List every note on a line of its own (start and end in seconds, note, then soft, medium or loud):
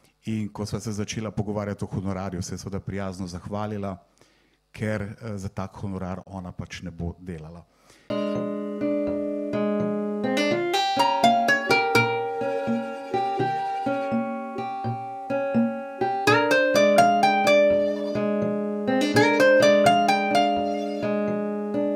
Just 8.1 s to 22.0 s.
8.10 8.29 A#2 medium
8.10 9.52 G#3 medium
8.10 8.80 D4 medium
8.10 8.32 A#4 loud
8.35 9.02 F3 medium
8.81 10.23 D4 medium
9.07 9.74 F2 medium
9.53 10.51 G#3 medium
9.80 10.46 F3 medium
10.24 10.37 C4 medium
10.37 10.51 D4 soft
10.51 11.18 D#3 medium
10.51 10.73 F4 medium
10.73 11.68 G4 medium
10.96 12.40 C#4 medium
10.96 11.23 A#5 medium
11.23 11.90 A#3 medium
11.23 11.47 F5 medium
11.48 11.71 C#5 medium
11.69 13.12 G4 medium
11.69 11.94 A#4 medium
11.95 12.62 A#2 medium
11.95 14.07 A#4 medium
12.41 13.36 C#4 medium
12.67 13.34 A#3 medium
13.14 13.36 G4 medium
13.39 14.06 D#3 medium
13.39 14.57 G4 medium
13.86 15.29 C#4 medium
14.11 14.78 A#3 medium
14.58 16.00 G4 medium
14.84 15.50 A#2 medium
15.30 16.24 C#4 medium
15.54 16.21 A#3 medium
16.01 16.24 G4 medium
16.27 16.93 A#2 medium
16.27 17.44 D4 medium
16.27 16.50 A#4 medium
16.51 16.74 C5 medium
16.74 18.14 G#3 medium
16.74 16.98 D5 medium
16.98 17.65 F3 medium
16.98 17.22 F5 medium
17.23 17.46 G5 medium
17.44 18.87 D4 medium
17.44 18.16 D5 medium
17.70 18.37 F2 medium
18.15 19.59 G#3 medium
18.42 19.08 F3 medium
18.87 19.01 C4 medium
19.01 19.14 D4 soft
19.14 19.80 A#2 medium
19.14 20.29 D4 medium
19.14 19.38 A#4 medium
19.40 19.62 C5 medium
19.60 21.01 G#3 medium
19.60 19.85 D5 medium
19.85 20.52 F3 medium
19.85 20.08 F5 medium
20.08 20.32 G5 medium
20.31 21.73 D4 medium
20.35 21.04 F5 medium
20.56 21.23 F2 medium
21.03 21.95 G#3 medium
21.28 21.95 F3 medium
21.74 21.95 D4 medium